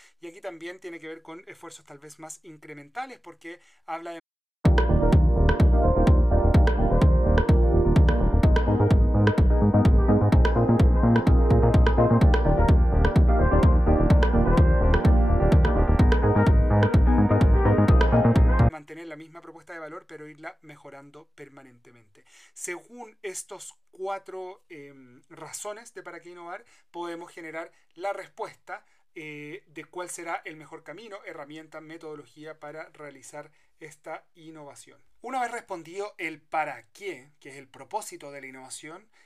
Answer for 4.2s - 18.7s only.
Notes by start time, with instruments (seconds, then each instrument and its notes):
4.65 analog synth bass D#2, clean electric guitar G3 D4 F4 A#4, analog polysynth A#3 D#4 F4 G4 D5, kick
4.78 cross-stick
4.88 analog synth bass D#1, analog polysynth D#3 A#3 F4 G4 D5
5.01 analog synth bass D#1, clean electric guitar D4 F4 A#4, horn section A#4
5.12 analog synth bass D#2, clean electric guitar G3 D4 A#4, kick
5.35 analog synth bass D#1, clean electric guitar G3 D4 F4 A#4
5.49 clean electric guitar D4 F4, cross-stick
5.60 analog synth bass D#2, kick
5.71 analog polysynth A#3 D#4 F4 G4 F5, clean electric guitar D4 F4 A#4
5.83 analog synth bass D#1, horn section C5
5.95 analog synth bass D#1, analog polysynth A#3 D#4 F4 G4 D5, clean electric guitar D4 F4 A#4
6.06 analog synth bass D#2, clean electric guitar G3 D4, kick
6.30 analog synth bass D#1, clean electric guitar G3 D4 F4 A#4, analog polysynth A#3 D#4 F4 G4 D5
6.42 analog synth bass D#1, clean electric guitar D4 F4 A#4
6.53 analog synth bass D#2, clean electric guitar G3 D4 A#4, analog polysynth A#3 D#4 F4 G4 D5, kick
6.67 cross-stick
6.77 analog synth bass D#1, analog polysynth D#3 A#3 F4 G4 D5
6.90 analog synth bass D#1, clean electric guitar D4 F4 A#4, horn section C5
7.01 analog synth bass D#2, clean electric guitar G3 D4 F4 A#4, kick
7.24 analog synth bass D#1, clean electric guitar G3 D4 F4 A#4
7.37 clean electric guitar D4 F4 A#4, cross-stick
7.48 analog synth bass D#2, analog polysynth D#3 A#3 F4 G4 D5, kick
7.61 clean electric guitar D4 F4 A#4
7.73 analog synth bass D#1
7.85 analog synth bass D#1, clean electric guitar D4 F4 A#4
7.96 analog synth bass D#2, clean electric guitar G3 D4 F4 A#4, kick
8.08 analog polysynth A#3 D#4 F4 G4 D5, cross-stick
8.19 analog synth bass D#1, clean electric guitar G3 D4 F4 A#4
8.32 analog synth bass D#1, clean electric guitar D4 F4 A#4
8.43 analog synth bass G#1, clean electric guitar G#3 B3 D#4 A#4, analog polysynth B3 D#4 G#4 A#4 D#5, kick
8.56 cross-stick
8.66 analog synth bass G#2, analog polysynth B3 D#4 G#4 A#4 D#5
8.79 analog synth bass G#2, clean electric guitar B3 D#4 A#4, horn section A#4
8.90 analog synth bass G#1, clean electric guitar G#3 B3 D#4 A#4, kick
9.13 analog synth bass G#2, clean electric guitar G#3 B3 D#4 A#4
9.26 clean electric guitar B3 D#4 A#4, cross-stick
9.38 analog synth bass G#1, kick
9.50 analog polysynth B3 D#4 G#4 A#4 G#5, clean electric guitar B3 D#4 A#4
9.61 analog synth bass G#2
9.73 analog synth bass G#2, analog polysynth B3 D#4 G#4 A#4 D#5, clean electric guitar B3 D#4 A#4
9.85 analog synth bass G#1, clean electric guitar G#3 B3 D#4, kick
9.98 horn section G4
10.08 analog synth bass G#2, clean electric guitar G#3 B3 D#4 A#4, analog polysynth B3 D#4 G#4 A#4 D#5
10.21 analog synth bass G#2, clean electric guitar B3 D#4 A#4
10.32 analog synth bass A#1, clean electric guitar F3 C4 D#4 G#4, analog polysynth C4 F4 G#4 A#4 D#5, kick
10.45 cross-stick
10.55 analog synth bass A#2, analog polysynth C4 F4 G#4 A#4 D#5
10.68 analog synth bass A#2, clean electric guitar C4 D#4 G#4
10.79 analog synth bass A#1, clean electric guitar F3 C4 D#4 G#4, kick
10.93 horn section C5
11.02 analog synth bass A#2, clean electric guitar F3 C4 D#4 G#4
11.16 cross-stick
11.26 analog synth bass A#1, analog polysynth C4 F4 G#4 A#4 D#5, kick
11.38 clean electric guitar C4 D#4 G#4
11.50 analog synth bass A#2, kick
11.62 analog synth bass A#2, clean electric guitar C4 D#4 G#4
11.73 analog synth bass A#1, clean electric guitar F3 C4 D#4 G#4, kick
11.87 cross-stick
11.97 analog synth bass A#2, clean electric guitar F3 C4 D#4 G#4, analog polysynth C4 F4 G#4 A#4 D#5, horn section C5
12.10 analog synth bass A#2, clean electric guitar C4 D#4 G#4, horn section C5
12.21 analog synth bass D#2, clean electric guitar F3 A#3 D4 G4, analog polysynth A#3 D#4 F4 G4 D5, kick
12.34 cross-stick
12.44 analog synth bass D#1, analog polysynth D#3 A#3 F4 G4 D5
12.57 analog synth bass D#1, clean electric guitar A#3 D4 G4, horn section A#4
12.68 analog synth bass D#2, clean electric guitar F3 A#3 D4 G4, kick
12.91 analog synth bass D#1, clean electric guitar F3 A#3 D4 G4
13.04 clean electric guitar A#3 D4 G4, cross-stick
13.16 analog synth bass D#2, kick
13.27 analog polysynth A#3 D#4 F4 G4 F5, clean electric guitar A#3 D4 G4
13.39 analog synth bass D#1, horn section C5
13.51 analog synth bass D#1, analog polysynth A#3 D#4 F4 G4 D5, clean electric guitar A#3 D4 G4
13.63 analog synth bass D#2, clean electric guitar F3 A#3 D4 G4, kick
13.86 analog synth bass D#1, clean electric guitar F3 A#3 D4 G4, analog polysynth A#3 D#4 F4 G4 D5
13.98 analog synth bass D#1, clean electric guitar A#3 D4 G4
14.09 analog synth bass D#2, clean electric guitar F3 A#3 D4 G4, analog polysynth A#3 D#4 F4 G4 D5, kick
14.23 cross-stick
14.33 analog synth bass D#1, analog polysynth D#3 A#3 F4 G4 D5
14.45 analog synth bass D#1, clean electric guitar A#3 D4 G4, horn section C5
14.57 analog synth bass D#2, clean electric guitar F3 A#3 D4 G4, kick
14.80 analog synth bass D#1, clean electric guitar F3 A#3 D4 G4
14.94 cross-stick
15.04 analog synth bass D#2, analog polysynth D#3 A#3 F4 G4 D5, kick
15.16 clean electric guitar A#3 D4 G4
15.29 analog synth bass D#1
15.40 analog synth bass D#1, clean electric guitar A#3 D4 G4
15.52 analog synth bass D#2, clean electric guitar F3 A#3 D4 G4, kick
15.64 analog polysynth A#3 D#4 F4 G4 D5, cross-stick
15.75 analog synth bass D#1, clean electric guitar F3 A#3 D4 G4
15.87 analog synth bass D#1, clean electric guitar A#3 D4 G4
15.99 analog synth bass G#1, clean electric guitar G#3 B3 D#4 A#4, analog polysynth B3 D#4 G#4 A#4 D#5, kick
16.12 cross-stick
16.22 analog synth bass G#2, analog polysynth B3 D#4 G#4 A#4 D#5
16.35 analog synth bass G#2, clean electric guitar B3 D#4 A#4, horn section A#4
16.46 analog synth bass G#1, clean electric guitar G#3 B3 D#4 A#4, kick
16.70 analog synth bass G#2, clean electric guitar G#3 B3 D#4 A#4
16.82 clean electric guitar B3 D#4 A#4, cross-stick
16.94 analog synth bass G#1, kick
17.05 analog polysynth B3 D#4 G#4 A#4 G#5, clean electric guitar B3 D#4 A#4
17.18 analog synth bass G#2
17.29 analog synth bass G#2, analog polysynth B3 D#4 G#4 A#4 D#5, clean electric guitar B3 D#4 A#4
17.40 analog synth bass G#1, clean electric guitar G#3 B3 D#4 A#4, kick
17.53 horn section G4
17.63 analog synth bass G#2, clean electric guitar G#3 B3 D#4 A#4, analog polysynth B3 D#4 G#4 A#4 D#5
17.76 analog synth bass G#2, clean electric guitar B3 D#4 A#4
17.88 analog synth bass A#1, clean electric guitar F3 C4 D#4 G#4, analog polysynth C4 F4 G#4 A#4 D#5, kick
18.01 cross-stick
18.12 analog synth bass A#2, analog polysynth C4 F4 G#4 A#4 D#5
18.24 analog synth bass A#2, clean electric guitar C4 D#4 G#4
18.35 analog synth bass A#1, clean electric guitar F3 C4 D#4 G#4, kick
18.48 horn section C5
18.58 analog synth bass A#2, clean electric guitar F3 C4 D#4 G#4, kick